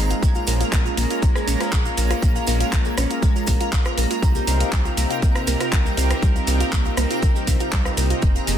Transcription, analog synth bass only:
Already playing: G#1
0.23 A#1
0.47 A#1
0.72 A#1
0.97 A#1
1.22 A#1
1.48 A#1
1.72 A#1
1.98 A#1
2.23 A#1
2.48 A#1
2.72 A#1
2.98 A#1
3.22 A#1
3.47 A#1
3.72 A#1
3.98 A#1
4.22 C2
4.47 C2
4.72 C2
4.97 C2
5.22 C2
5.47 C2
5.72 C2
5.98 C2
6.22 C2
6.47 C2
6.73 C2
6.97 C2
7.23 C2
7.47 C2
7.72 C2
7.97 C2
8.22 F1
8.47 F1

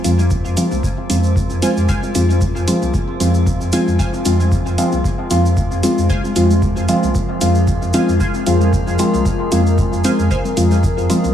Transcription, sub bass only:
0.04 F2
0.45 F2
0.72 C2
1.10 F2
1.50 F2
1.77 F2
2.15 F2
2.56 F2
2.82 C2
3.20 F2
3.61 F2
3.87 F2
4.25 F2
4.66 F2
4.93 C2
5.31 F2
5.71 F2
5.98 F2
6.36 F2
6.77 F2
7.03 C2
7.41 F2
7.82 F2
8.08 F2
8.47 F2
8.87 F2
9.14 C2
9.52 F2
9.93 F2
10.19 F2
10.57 F2
10.98 F2
11.24 C2

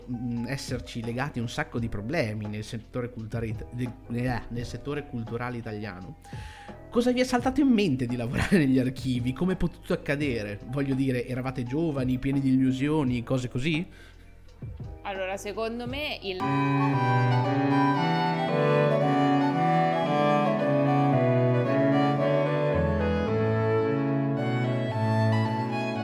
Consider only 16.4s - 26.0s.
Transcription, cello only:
16.40 C#3
16.93 B2
17.46 C#3
17.98 E3
18.50 D3
19.02 C#3
19.54 E3
20.06 D3
20.60 C#3
21.13 B2
21.66 C#3
22.20 D3
22.74 E2
23.28 A2
23.83 C#3
24.37 B2
24.92 A2
25.45 B2
25.99 A2

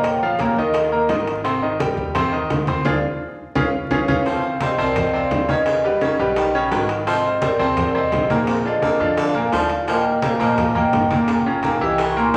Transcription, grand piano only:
Already playing: A#3 A#4 A#5
0.23 F3 F4 F5
0.40 A#2 A#3 A#4
0.58 D#3 D#4 D#5
0.92 A#3 A#4 A#5
1.10 D#3 D#4 D#5
1.44 C3 C4 C5
1.62 D#3 D#4 D#5
1.80 G3 G4 G5
2.15 C3 C4 C5
2.32 D#3 D#4 D#5
2.68 C4 C5 C6
2.85 D4 F4 G#4
3.56 C#4 F4 G#4
3.91 C#4 F4 G#4
4.08 C#4 F4 G#4
4.26 C3 C4 C5
4.61 C3 C4 C5
4.78 C3 C4 C5
5.13 C3 C4 C5
5.48 C#3 C#4 C#5
5.84 G3 G4 B4
6.01 C#3 C#4 C#5
6.19 G3 G4 B4
6.55 C#3 C#4 C#5
6.71 D#3 B4 G5
7.07 C3 C4 C5
7.41 C3 C4 C5
7.59 C3 C4 C5
7.95 C3 C4 C5
8.30 A#2 A#3 A#4
8.65 D3 D4 F4
8.82 A#2 A#3 A#4
9.00 D3 D4 F4
9.34 A#2 A#3 A#4
9.52 D3 D4 F4
9.88 A#2 A#3 A#4
10.22 A#2 A#3 A#4
10.39 A#2 A#3 A#4
10.75 A#2 A#3 A#4
11.10 A#2 A#3 A#4
11.46 C#3 C#4 F4
11.63 A#2 A#3 A#4
11.81 E3 E4 G4
12.16 A#2 A#3 A#4

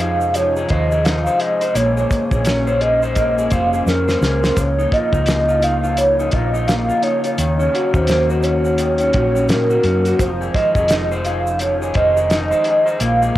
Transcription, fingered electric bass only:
Already playing: F2
0.70 D#2
1.75 A#1
2.31 A#1
3.52 F1
3.86 F2
4.21 C#2
4.57 C#2
5.13 C#2
6.33 A#1
7.38 D#2
7.94 D#2
9.14 A#1
9.49 A#2
9.84 F#2
10.19 F1
10.75 F1
11.95 F1
13.01 A#1

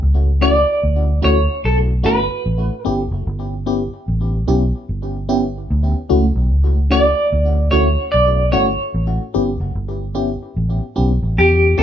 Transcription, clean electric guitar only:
0.42 D5
1.24 C#5
1.65 A4
2.06 B4
2.86 A4
6.92 D5
7.71 C#5
8.12 D5
8.52 C#5
11.38 G4
11.79 A4

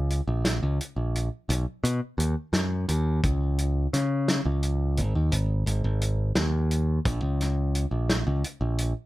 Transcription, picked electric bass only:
Already playing: C#2
0.28 A#1
0.63 C#2
0.96 A#1
1.49 B1
1.84 B2
2.18 D#2
2.53 F#2
2.89 D#2
3.24 C#2
3.93 C#3
4.45 C#2
4.98 G#1
5.15 D#2
5.32 G#1
5.66 G#1
5.84 G#1
6.36 D#2
7.05 A#1
7.22 C#2
7.91 A#1
8.27 C#2
8.61 A#1

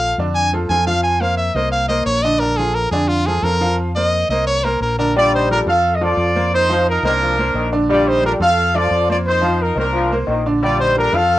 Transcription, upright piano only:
Already playing: F3 F4 A4
0.19 D3 D4 D5
0.53 F3 F4 A4
0.71 F3 F4 A4
0.87 F3 F4 F5
1.20 A#3 A#4 C5
1.56 A#3 A#4 C5
1.89 A#3 A#4 C5
2.24 D3 D4 D5
2.42 D3 D4 D5
2.59 F3 F4 A4
2.93 D3 D4 D5
3.27 F3 F4 A4
3.44 F3 F4 A4
3.61 F3 F4 F5
3.96 A#3 A#4 C5
4.31 A#3 A#4 C5
4.65 A#3 A#4 C5
4.99 D3 D4 D5
5.16 D3 D4 D5
5.50 F3 F4 A4
5.67 F3 F4 A4
6.01 F3 F4 A4
6.35 A#3 A#4 C5
6.70 F3 F4 F5
7.04 A#3 A#4 C5
7.39 A#3 A#4 C5
7.72 D3 D4 D5
7.89 D3 D4 D5
8.23 F3 F4 A4
8.41 F3 F4 A4
8.75 F3 F4 A4
9.10 A#3 A#4 C5
9.43 F3 F4 F5
9.77 A#3 A#4 C5
10.12 A#3 A#4 C5
10.46 D3 D4 D5
10.62 D3 D4 D5
10.96 F3 F4 A4
11.14 F3 F4 A4

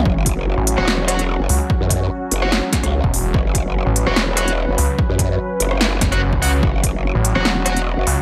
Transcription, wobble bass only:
0.05 F#1
0.37 F#1
0.78 E1
1.40 F#1
1.81 F#2
2.32 F#1
2.83 C#2
3.34 F#1
3.66 F#1
4.07 E1
4.68 F#1
5.09 F#2
5.60 F#1
6.63 F#1
6.94 F#1
7.36 E1
7.97 F#1

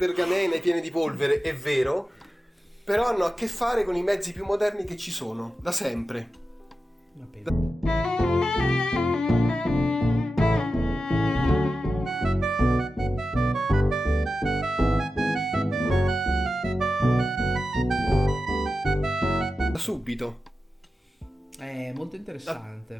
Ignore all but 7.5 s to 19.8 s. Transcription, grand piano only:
Already playing: E1 E2 C#3 E3 A3 E4
7.83 A1 A2 C#3 E3 A3 E4
8.19 F2 C3 F3 A3 F4
8.55 C2 C3 F3 A3 F4
8.92 F2 C3 F3 A3 F4
9.28 A#1 A#2 D3 F3 A#3 F4
9.65 F1 F2 D3 F3 A#3 F4
10.01 A#1 A#2 D3 F3 A#3 F4
10.37 A1 A2 C#3 E3 A3 E4
10.73 E1 E2 C#3 E3 A3 E4
11.10 A1 A2 C#3 E3 A3 E4
11.34 B1
11.38 C2
11.43 C#2
11.49 D2 D3 F#3 A3 F#4
11.84 A1 A2 D3 F#3 A3 F#4
12.21 F#2 C#3 F#3 A#3 E4
12.59 B1 B2 D3 F#3 B3 F#4
12.96 F#1 F#2 D3 F#3 B3 F#4
13.33 B1 B2 D3 F#3 B3 F#4
13.70 G1 G2 D3 G3 B3 G4
14.05 D2 D3 G3 B3 G4
14.42 G1 G2 D3 G3 B3 G4
14.78 G#1 G#2 E3 G#3 B3 G#4
15.16 G#1 G#2 E3 G#3 B3 G#4
15.53 G#1 G#2 E3 G#3 B3 G#4
15.75 D#2
15.80 E2
15.85 F2
15.89 F#2 C#3 F#3 A#3 F#4
16.26 C#2 C#3 F#3 A#3 F#4
16.63 F#2 C#3 F#3 A#3 F#4
17.02 B1 B2 D3 F#3 B3 F#4
17.39 F#1 F#2 D3 F#3 B3 F#4
17.75 B1 B2 D3 F#3 B3 F#4
17.98 E2
18.04 F2 F#2
18.12 G1 G2 D3 G3 B3 G4
18.48 D2 D3 G3 B3 G4
18.85 G1 G2 D3 G3 B3 G4
19.22 F#2 C#3 F#3 A#3 E4
19.58 C#2 C#3 F#3 A#3 E4

